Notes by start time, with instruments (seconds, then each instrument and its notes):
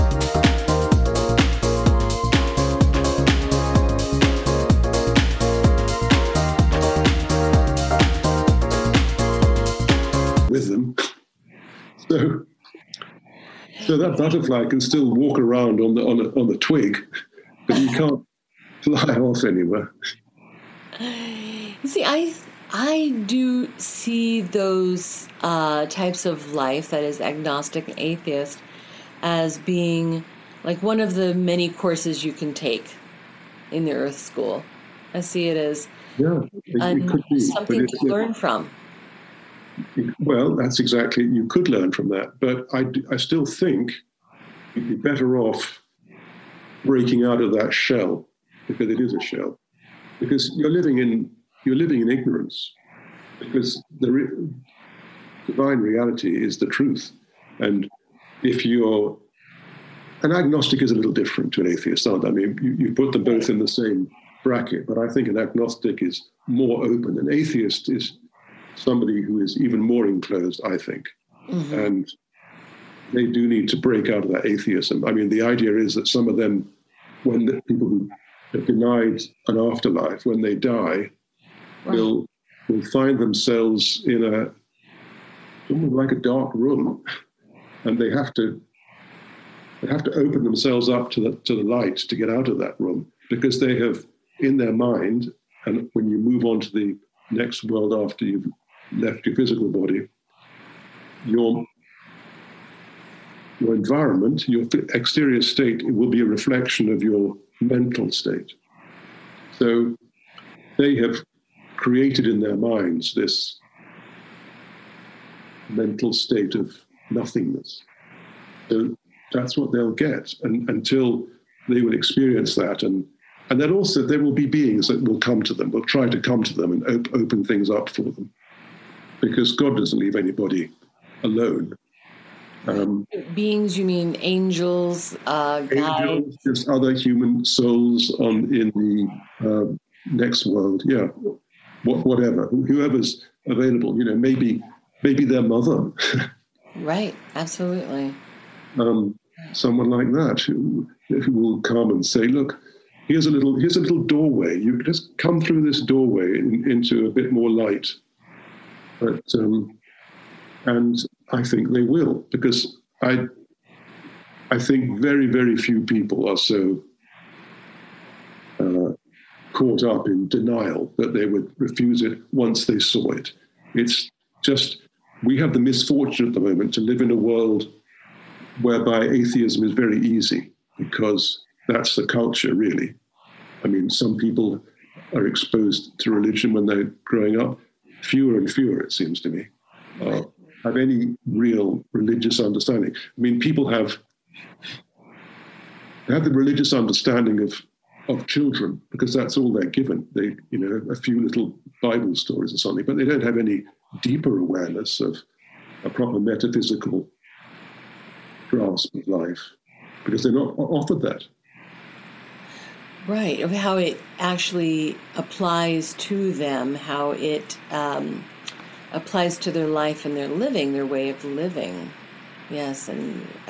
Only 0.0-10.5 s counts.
Already playing: grand piano D#3 D#4 G4 A#4 C#5, analog synth pad D#4 A#4 F5
0.11 fm bass C#2, closed hi-hat, tambourine, shaker
0.20 snare, open hi-hat, tambourine, shaker
0.34 fm bass D#2, grand piano D#3 D#4 G4 A#4 F5, closed hi-hat, tambourine, shaker
0.44 kick, snare, closed hi-hat, tambourine, shaker
0.58 closed hi-hat, tambourine, shaker
0.68 fm bass D#2, grand piano D#4 G4 A#4 C5, snare, closed hi-hat, open hi-hat, tambourine, shaker
0.81 closed hi-hat, tambourine, shaker
0.91 fm bass A#1, kick, closed hi-hat, tambourine, shaker
1.05 grand piano A#3 F4 G#4 A#4 C#5, closed hi-hat, tambourine, shaker
1.14 grand piano A#3 F4 G#4 A#4 C#5, snare, closed hi-hat, open hi-hat, tambourine, shaker
1.29 fm bass A#1, closed hi-hat, tambourine, shaker
1.38 kick, snare, closed hi-hat, open hi-hat, tambourine, shaker
1.49 analog synth pad C6, closed hi-hat, tambourine, shaker
1.62 fm bass A#1, grand piano A#3 F4 G#4 A#4 C#5, closed hi-hat, open hi-hat, tambourine, shaker
1.76 tambourine, shaker
1.86 grand piano A#3 F4 G#4 A#4 C#5, kick, closed hi-hat, tambourine, shaker
2.00 fm bass G#1, snare, closed hi-hat, tambourine, shaker
2.10 closed hi-hat, open hi-hat, tambourine, shaker
2.24 fm bass A#1, tambourine, shaker
2.33 grand piano C#3 F4 G#4 A#4 C#5, kick, snare, closed hi-hat, tambourine, shaker
2.47 snare, closed hi-hat, tambourine, shaker
2.57 fm bass C#2, grand piano C#3 F4 G#4 C5 C#5, analog synth pad C#4, closed hi-hat, open hi-hat, tambourine, shaker
2.66 analog synth pad G#4
2.70 analog synth pad D#5, closed hi-hat, tambourine, shaker
2.81 fm bass C#2, kick, closed hi-hat, tambourine, shaker
2.94 grand piano C#3 F4 G#4 C5 C#5, snare, closed hi-hat, tambourine, shaker
3.04 grand piano C#3 F4 G#4 C5 C#5, closed hi-hat, open hi-hat, tambourine, shaker
3.18 fm bass C#2, closed hi-hat, tambourine, shaker
3.27 kick, snare, closed hi-hat, tambourine, shaker
3.41 closed hi-hat, tambourine, shaker
3.51 fm bass C#2, grand piano C#3 F4 G#4 C5 C#5, closed hi-hat, open hi-hat, tambourine, shaker
3.65 tambourine, shaker
3.75 grand piano C#3 F4 G#4 C5 C#5, kick, closed hi-hat, tambourine, shaker
3.89 fm bass G#1, closed hi-hat, tambourine, shaker
3.99 closed hi-hat, open hi-hat, tambourine, shaker
4.13 fm bass C#2, tambourine, shaker
4.22 grand piano C#3 F4 G#4 C5 C#5, kick, snare, closed hi-hat, tambourine, shaker
4.36 snare, closed hi-hat, tambourine, shaker
4.46 fm bass C#2, grand piano A#3 F4 G#4 C5 C#5, closed hi-hat, open hi-hat, tambourine, shaker
4.60 closed hi-hat, tambourine, shaker
4.70 fm bass A#1, analog synth pad A#4, kick, closed hi-hat, tambourine, shaker
4.83 grand piano A#3 F4 G#4 A#4 C#5, closed hi-hat, tambourine, shaker
4.93 grand piano A#3 F4 G#4 A#4 C#5, snare, closed hi-hat, open hi-hat, tambourine, shaker
4.99 analog synth pad F5
5.07 fm bass A#1, closed hi-hat, tambourine, shaker
5.16 kick, snare, closed hi-hat, tambourine, shaker
5.31 closed hi-hat, tambourine, shaker
5.35 analog synth pad C6
5.40 fm bass A#1, grand piano A#3 F4 G#4 A#4 C#5, closed hi-hat, open hi-hat, tambourine, shaker
5.54 tambourine, shaker
5.63 grand piano A#3 F4 G#4 A#4 C#5, kick, closed hi-hat, tambourine, shaker
5.77 fm bass G#1, snare, closed hi-hat, tambourine, shaker
5.88 closed hi-hat, open hi-hat, tambourine, shaker
6.02 fm bass A#1, tambourine, shaker
6.11 grand piano F4 G#4 A#4 C#5, kick, snare, closed hi-hat, tambourine, shaker
6.25 snare, closed hi-hat, tambourine, shaker
6.35 fm bass D#2, grand piano D#3 D#4 G4 A#4 D#5, analog synth pad D#4, closed hi-hat, open hi-hat, tambourine, shaker
6.49 closed hi-hat, tambourine, shaker
6.59 fm bass D#2, kick, closed hi-hat, tambourine, shaker
6.72 grand piano D#3 D#4 G4 A#4 C#5, snare, closed hi-hat, tambourine, shaker
6.81 grand piano D#3 D#4 G4 A#4 C#5, closed hi-hat, open hi-hat, tambourine, shaker
6.96 fm bass D#2, closed hi-hat, tambourine, shaker
7.05 kick, snare, closed hi-hat, tambourine, shaker
7.19 closed hi-hat, tambourine, shaker
7.29 fm bass D#2, grand piano D#3 D#4 G4 A#4 C#5, closed hi-hat, open hi-hat, tambourine, shaker
7.43 tambourine, shaker
7.53 grand piano D#3 D#4 G4 A#4 C#5, kick, closed hi-hat, tambourine, shaker
7.67 fm bass C#2, closed hi-hat, tambourine, shaker
7.77 closed hi-hat, open hi-hat, tambourine, shaker
7.90 fm bass D#2, grand piano D#3 D#4 G4 A#4 F5, tambourine, shaker
8.00 kick, snare, closed hi-hat, tambourine, shaker
8.14 snare, closed hi-hat, tambourine, shaker
8.23 fm bass D#2, grand piano D#4 G4 A#4 C5, closed hi-hat, open hi-hat, tambourine, shaker
8.37 closed hi-hat, tambourine, shaker
8.47 fm bass A#1, kick, closed hi-hat, tambourine, shaker
8.61 grand piano A#3 F4 G#4 A#4 C#5, closed hi-hat, tambourine, shaker
8.70 grand piano A#3 F4 G#4 A#4 C#5, snare, closed hi-hat, open hi-hat, tambourine, shaker
8.79 analog synth pad C6
8.84 fm bass A#1, closed hi-hat, tambourine, shaker
8.94 kick, snare, closed hi-hat, open hi-hat, tambourine, shaker
9.09 closed hi-hat, tambourine, shaker
9.19 fm bass A#1, grand piano A#3 F4 G#4 A#4 C#5, closed hi-hat, open hi-hat, tambourine, shaker
9.33 tambourine, shaker
9.42 grand piano A#3 F4 G#4 A#4 C#5, kick, closed hi-hat, tambourine, shaker
9.55 fm bass G#1, snare, closed hi-hat, tambourine, shaker
9.66 closed hi-hat, open hi-hat, tambourine, shaker
9.80 fm bass A#1, tambourine, shaker
9.89 grand piano C#3 F4 G#4 A#4 C#5, kick, snare, closed hi-hat, tambourine, shaker
10.03 snare, closed hi-hat, tambourine, shaker
10.13 fm bass C#2, grand piano C#3 F4 G#4 C5 C#5, analog synth pad C#4, closed hi-hat, open hi-hat, tambourine, shaker
10.24 analog synth pad G#4, closed hi-hat, tambourine, shaker
10.33 analog synth pad D#5, closed hi-hat
10.37 fm bass C#2, kick, closed hi-hat, tambourine, shaker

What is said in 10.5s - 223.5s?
with them. So, so that butterfly can still walk around on the on the, on the twig, but you can't fly off anywhere. You see, I I do see those uh, types of life that is agnostic and atheist as being like one of the many courses you can take in the Earth School. I see it as yeah, it, be, something to learn from. Well, that's exactly, you could learn from that. But I, I still think you'd be better off breaking out of that shell, because it is a shell. Because you're living in, you're living in ignorance. Because the re- divine reality is the truth. And if you're an agnostic is a little different to an atheist, aren't I? I mean, you, you put them both in the same bracket, but I think an agnostic is more open. An atheist is somebody who is even more enclosed, I think. Mm-hmm. And they do need to break out of that atheism. I mean, the idea is that some of them, when the people who are denied an afterlife, when they die, right. will will find themselves in a like a dark room, and they have to they have to open themselves up to the to the light to get out of that room because they have in their mind, and when you move on to the next world after you've left your physical body, your your environment, your exterior state, will be a reflection of your mental state. So they have created in their minds this mental state of nothingness. So that's what they'll get and, until they will experience that. And, and then also there will be beings that will come to them, will try to come to them and op- open things up for them. Because God doesn't leave anybody alone. Um, beings, you mean angels, uh, angels, just other human souls on in the uh, next world. Yeah, whatever, whoever's available. You know, maybe maybe their mother. right. Absolutely. Um, someone like that who who will come and say, "Look, here's a little here's a little doorway. You just come through this doorway in, into a bit more light." But um, and I think they will because I I think very very few people are so uh, caught up in denial that they would refuse it once they saw it. It's just we have the misfortune at the moment to live in a world whereby atheism is very easy because that's the culture really. I mean, some people are exposed to religion when they're growing up. Fewer and fewer, it seems to me. Uh, have any real religious understanding. I mean, people have have the religious understanding of of children because that's all they're given. They, you know, a few little Bible stories or something, but they don't have any deeper awareness of a proper metaphysical grasp of life because they're not offered that. Right, of how it actually applies to them, how it um, applies to their life and their living, their way of living. Yes, and